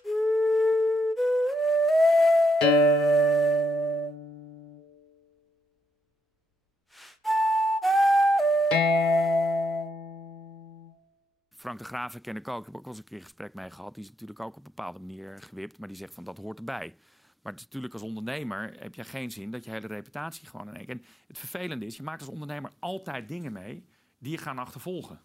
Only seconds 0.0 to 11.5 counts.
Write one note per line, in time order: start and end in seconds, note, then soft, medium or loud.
0.06 1.12 A4 medium
1.17 1.55 B4 medium
1.54 1.91 D5 medium
1.89 2.64 E5 medium
2.61 4.74 D3 soft
2.61 4.05 D5 medium
7.26 7.77 A5 medium
7.82 8.41 G5 medium
8.39 8.76 D5 medium
8.71 10.85 E3 soft
8.71 9.80 E5 medium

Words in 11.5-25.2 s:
Frank de Graaf ken ik ook. Ik heb ook wel eens een keer een gesprek mee gehad. Die is natuurlijk ook op een bepaalde manier gewipt. Maar die zegt van dat hoort erbij. Maar natuurlijk als ondernemer heb je geen zin dat je hele reputatie gewoon in één En het vervelende is, je maakt als ondernemer altijd dingen mee die gaan achtervolgen.